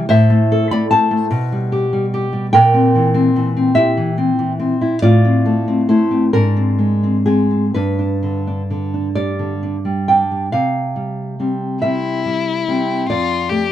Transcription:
0.09 1.27 A2 medium
0.09 0.68 C5 loud
0.09 0.67 E5 medium
0.30 0.62 A3 medium
0.52 0.83 A4 medium
0.71 1.03 A3 medium
0.71 0.90 D5 medium
0.71 0.90 B5 loud
0.91 1.23 A4 medium
0.91 2.50 C5 medium
0.91 2.49 A5 loud
1.11 1.30 A3 medium
1.31 2.50 B2 medium
1.52 1.84 G3 medium
1.72 2.05 G4 medium
1.93 2.25 G3 medium
2.14 2.46 G4 medium
2.33 2.53 G3 medium
2.53 4.98 A#2 medium
2.53 3.73 A#4 medium
2.53 3.72 G5 loud
2.74 3.07 C4 medium
2.95 3.28 E3 medium
3.14 3.48 C4 medium
3.36 3.69 E3 medium
3.57 3.89 C4 medium
3.75 4.09 E4 medium
3.75 4.15 G4 medium
3.75 4.15 E5 loud
3.97 4.30 E3 medium
4.18 4.51 C4 medium
4.39 4.72 E3 medium
4.59 4.93 C4 medium
4.81 5.02 E4 medium
5.02 6.29 A2 medium
5.02 5.85 F4 medium
5.02 5.85 D5 loud
5.25 5.59 C4 medium
5.46 5.80 A3 medium
5.68 6.02 C4 medium
5.89 6.24 A3 medium
5.89 6.31 E4 medium
5.89 6.32 C5 medium
6.11 6.33 C4 soft
6.33 7.71 G#2 medium
6.33 7.22 D4 medium
6.33 7.22 A#4 medium
6.57 6.93 C4 medium
6.79 7.16 G#3 soft
7.03 7.26 C4 medium
7.26 7.65 G#3 soft
7.26 7.49 C4 medium
7.26 7.72 G#4 medium
7.51 7.75 C4 soft
7.74 10.50 G2 medium
7.74 7.98 D4 medium
7.74 9.12 B4 medium
7.99 8.38 D4 soft
8.23 8.61 D3 soft
8.47 8.85 D4 soft
8.70 9.07 D3 soft
8.94 9.30 D4 soft
9.15 9.52 G3 soft
9.15 10.04 D5 medium
9.39 9.76 D3 soft
9.63 10.00 D4 soft
9.85 10.23 G3 soft
10.08 10.45 D4 soft
10.08 10.52 G5 medium
10.31 10.54 G3 soft
10.52 13.05 C3 medium
10.52 11.77 F5 medium
10.96 11.35 G3 soft
11.40 11.78 G3 soft
11.40 11.78 C4 soft
11.82 12.21 G3 soft
11.82 12.21 C4 soft
11.82 13.06 E4 medium
11.82 13.05 E5 medium
12.26 12.64 G3 soft
12.68 13.05 G3 soft
12.68 13.06 C4 medium
13.09 13.71 F2 medium
13.09 13.51 F4 medium
13.09 13.71 D5 medium
13.50 13.71 A3 soft
13.50 13.71 G4 medium

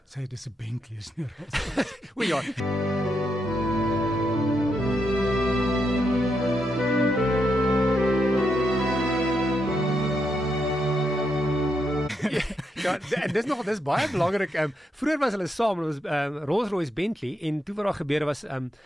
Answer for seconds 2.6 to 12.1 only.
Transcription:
2.60 3.43 G1 soft
2.60 3.43 G2 soft
2.60 4.81 G2 soft
2.60 4.33 D3 soft
2.60 3.43 B3 soft
2.60 3.45 B3 soft
2.60 3.03 D4 soft
2.60 3.06 G4 medium
2.60 3.89 G4 soft
2.60 4.74 B4 soft
2.60 3.42 D5 soft
3.04 5.58 D4 soft
3.04 3.49 F#4 medium
3.46 4.78 A1 soft
3.46 4.78 A2 soft
3.46 4.76 A3 soft
3.46 5.97 B3 soft
3.46 4.37 E4 medium
3.46 4.75 D5 soft
3.90 6.37 G4 soft
4.35 4.81 D3 soft
4.35 4.73 D4 medium
4.72 4.80 A4 soft
4.78 7.12 B1 soft
4.78 7.12 B2 soft
4.78 7.19 B2 soft
4.78 5.95 G3 soft
4.78 6.37 G4 medium
4.78 9.62 B4 soft
4.78 5.95 E5 soft
5.19 6.76 G3 soft
5.59 7.20 D4 soft
5.98 8.36 B3 soft
5.98 6.37 B3 medium
5.98 7.16 D5 medium
6.37 6.76 E4 soft
6.37 8.78 G4 soft
6.77 7.55 G3 soft
6.77 7.16 D4 medium
6.77 7.13 B4 medium
7.15 9.63 C2 medium
7.15 9.62 C3 soft
7.15 9.70 C3 medium
7.15 8.35 C4 soft
7.15 7.98 A4 medium
7.15 8.35 C5 soft
7.57 9.22 G3 soft
7.96 9.71 E4 soft
7.96 8.39 G4 medium
8.37 9.67 B3 soft
8.37 9.71 B3 soft
8.37 8.81 F#4 medium
8.37 9.67 E5 soft
8.79 9.66 E4 medium
8.79 9.71 G4 soft
9.23 9.71 G3 soft
9.66 12.05 D2 soft
9.66 12.05 D3 soft
9.66 12.09 D3 soft
9.66 12.09 A3 soft
9.66 11.89 F#4 medium
9.66 12.05 D5 soft
9.66 12.05 F#5 soft
10.13 11.87 A3 soft
10.56 12.09 D5 soft
10.99 12.09 D4 soft
11.44 12.09 A4 soft
11.88 12.09 A3 soft
11.88 12.09 A4 medium

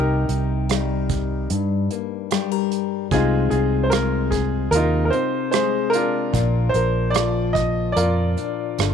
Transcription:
0.00 0.26 C2 medium
0.00 1.49 C3 medium
0.00 1.90 A#3 soft
0.00 0.29 D#4 soft
0.00 1.47 D#4 soft
0.00 1.47 G4 soft
0.00 1.46 A#4 medium
0.29 1.46 C2 medium
0.29 0.70 D#4 soft
0.29 closed hi-hat soft
0.69 2.30 G3 soft
0.69 3.07 D#4 soft
0.69 cross-stick medium
0.69 closed hi-hat medium
1.09 kick medium
1.09 closed hi-hat soft
1.50 1.88 G2 medium
1.50 3.12 G2 medium
1.50 closed hi-hat medium
1.91 3.12 A#3 medium
1.91 closed hi-hat soft
2.31 3.07 G3 medium
2.31 2.52 G4 medium
2.31 cross-stick medium
2.31 closed hi-hat soft
2.52 3.11 A#4 soft
2.72 closed hi-hat soft
3.11 3.48 C2 medium
3.11 4.72 C3 medium
3.11 3.90 G#3 medium
3.11 5.13 C4 medium
3.11 4.70 D#4 soft
3.11 4.69 F4 medium
3.11 3.52 F4 medium
3.11 3.49 G#4 medium
3.11 kick medium
3.11 closed hi-hat medium
3.50 4.68 C2 medium
3.50 3.92 F4 medium
3.50 3.82 G#4 medium
3.50 closed hi-hat soft
3.83 3.91 C5 medium
3.90 5.53 G#3 medium
3.90 6.34 F4 medium
3.90 4.28 A#4 medium
3.90 cross-stick medium
3.90 closed hi-hat medium
4.31 4.69 G#4 medium
4.31 kick medium
4.31 closed hi-hat soft
4.71 5.09 D#2 medium
4.71 6.34 C3 medium
4.71 5.93 F4 medium
4.71 5.03 A#4 medium
4.71 closed hi-hat medium
4.76 6.32 D#4 medium
5.05 5.12 A#4 soft
5.10 6.30 C4 medium
5.10 5.49 C5 medium
5.10 closed hi-hat soft
5.51 6.30 G#3 medium
5.51 6.30 G#4 medium
5.51 5.94 C5 medium
5.51 cross-stick medium
5.51 closed hi-hat medium
5.90 6.68 A#4 medium
5.90 closed hi-hat soft
5.94 7.52 D4 medium
5.94 7.52 F4 medium
6.33 6.71 A#1 medium
6.33 7.95 A#2 medium
6.33 7.14 F4 medium
6.33 kick medium
6.33 closed hi-hat medium
6.69 7.14 C5 medium
6.74 7.92 A#1 medium
6.74 8.94 A#4 medium
6.74 closed hi-hat soft
7.10 7.54 D5 medium
7.10 closed hi-hat medium
7.15 8.94 F3 medium
7.15 8.94 F4 medium
7.15 cross-stick medium
7.53 7.96 D#5 medium
7.53 kick medium
7.53 closed hi-hat soft
7.92 8.34 F2 medium
7.92 8.94 A#2 soft
7.92 8.94 D5 medium
7.96 8.94 F4 medium
7.96 8.94 A#4 medium
7.96 closed hi-hat medium
8.37 8.94 D4 soft
8.37 closed hi-hat soft
8.78 8.94 G1 medium
8.78 8.94 D3 soft
8.78 cross-stick medium
8.78 closed hi-hat medium

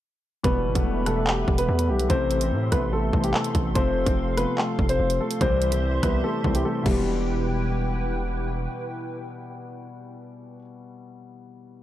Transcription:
0.43 0.67 E1 loud
0.43 0.70 B2 loud
0.43 0.70 E3 medium
0.43 0.70 G3 medium
0.43 1.03 B3 medium
0.43 0.71 B3 loud
0.43 2.08 G4 medium
0.43 1.03 B4 loud
0.43 2.08 B4 medium
0.43 3.72 E5 medium
0.43 2.08 B5 medium
0.43 kick loud
0.43 closed hi-hat medium
0.65 0.75 G1 loud
0.75 1.45 E1 loud
0.75 1.01 B2 medium
0.75 1.01 E3 medium
0.75 1.02 G3 medium
0.75 1.02 A3 medium
0.75 kick loud
0.75 closed hi-hat medium
1.05 1.75 B2 medium
1.05 1.75 E3 medium
1.05 1.75 G3 medium
1.05 1.76 A3 medium
1.05 1.25 A3 medium
1.05 1.24 A4 medium
1.05 cross-stick medium
1.05 closed hi-hat medium
1.27 1.57 G3 medium
1.27 1.56 G4 medium
1.27 clap loud
1.48 1.68 E1 loud
1.48 kick medium
1.58 1.88 B3 medium
1.58 1.87 B4 medium
1.58 closed hi-hat medium
1.69 1.91 E2 loud
1.79 closed hi-hat medium
1.89 2.09 B1 loud
1.89 2.07 G3 medium
1.89 2.07 G4 medium
2.00 closed hi-hat medium
2.09 2.53 A1 loud
2.09 2.35 C3 loud
2.09 2.36 E3 medium
2.09 2.36 A3 medium
2.09 2.36 C4 loud
2.09 2.69 C4 medium
2.09 5.38 A4 medium
2.09 2.68 C5 loud
2.09 5.38 C6 medium
2.09 kick loud
2.09 closed hi-hat medium
2.31 closed hi-hat medium
2.40 2.66 C3 medium
2.40 2.67 E3 medium
2.40 2.67 A3 medium
2.40 2.67 C4 medium
2.40 closed hi-hat medium
2.51 2.71 A2 loud
2.71 3.12 A1 loud
2.71 3.06 C3 medium
2.71 3.06 E3 medium
2.71 3.07 A3 medium
2.71 2.90 B3 medium
2.71 3.07 B3 medium
2.71 2.90 B4 medium
2.71 kick loud
2.71 cross-stick medium
2.71 closed hi-hat medium
2.93 3.22 A3 medium
2.93 3.22 A4 medium
3.13 3.33 A1 loud
3.13 3.65 C3 medium
3.13 3.65 E3 medium
3.13 3.66 A3 medium
3.13 3.66 C4 medium
3.13 kick medium
3.24 3.33 G3 medium
3.24 3.33 G4 medium
3.24 closed hi-hat medium
3.34 3.73 A3 medium
3.34 3.73 A4 medium
3.34 clap loud
3.44 closed hi-hat medium
3.55 3.75 A1 loud
3.55 kick loud
3.55 closed hi-hat medium
3.74 4.05 F1 loud
3.74 4.01 C3 medium
3.74 4.01 F3 medium
3.74 4.01 A3 loud
3.74 4.02 C4 loud
3.74 4.34 C4 medium
3.74 4.34 C5 loud
3.74 5.39 F5 medium
3.74 kick loud
3.74 closed hi-hat medium
4.06 4.46 F1 loud
4.06 4.32 C3 medium
4.06 4.32 F3 medium
4.06 4.32 A3 medium
4.06 4.33 C4 loud
4.06 kick loud
4.06 closed hi-hat medium
4.37 5.06 C3 medium
4.37 5.06 F3 medium
4.37 5.07 A3 medium
4.37 4.56 B3 medium
4.37 5.07 C4 medium
4.37 4.55 B4 medium
4.37 cross-stick medium
4.37 closed hi-hat medium
4.58 4.88 A3 medium
4.58 4.87 A4 medium
4.58 clap loud
4.79 4.99 F1 loud
4.79 kick medium
4.89 5.19 C4 medium
4.89 5.18 C5 loud
4.89 closed hi-hat medium
5.00 5.19 F1 loud
5.10 closed hi-hat medium
5.21 5.39 A3 medium
5.21 5.38 A4 medium
5.31 closed hi-hat medium
5.41 6.01 C2 loud
5.41 5.67 C3 loud
5.41 5.67 E3 medium
5.41 5.67 G3 medium
5.41 6.00 C4 medium
5.41 5.68 C4 loud
5.41 6.84 G4 medium
5.41 5.99 C5 loud
5.41 6.84 C5 medium
5.41 6.84 E5 medium
5.41 6.84 C6 medium
5.41 kick loud
5.41 closed hi-hat medium
5.62 closed hi-hat medium
5.72 5.98 C3 medium
5.72 5.98 E3 medium
5.72 5.98 G3 medium
5.72 5.98 C4 medium
5.72 closed hi-hat medium
6.02 6.23 C2 loud
6.02 6.37 C3 medium
6.02 6.37 E3 medium
6.02 6.38 G3 medium
6.02 6.22 B3 medium
6.02 6.38 C4 medium
6.02 6.21 B4 medium
6.02 kick loud
6.02 cross-stick medium
6.02 closed hi-hat medium
6.24 6.53 A3 medium
6.24 6.53 A4 medium
6.43 6.64 C2 loud
6.43 6.85 C3 medium
6.43 6.83 E3 medium
6.43 6.85 G3 medium
6.43 6.86 C4 medium
6.43 kick medium
6.55 6.64 G3 medium
6.55 6.64 G4 medium
6.55 closed hi-hat medium
6.65 6.85 A3 medium
6.65 6.85 A4 medium
6.82 8.68 E1 loud
6.82 10.56 B2 medium
6.82 10.58 E3 medium
6.82 8.27 G3 medium
6.82 10.59 E4 medium
6.82 10.59 G4 medium
6.82 10.59 B4 medium
6.82 10.59 G5 loud
6.82 kick loud
6.82 crash medium
6.87 10.60 G3 medium
6.87 10.62 B3 medium

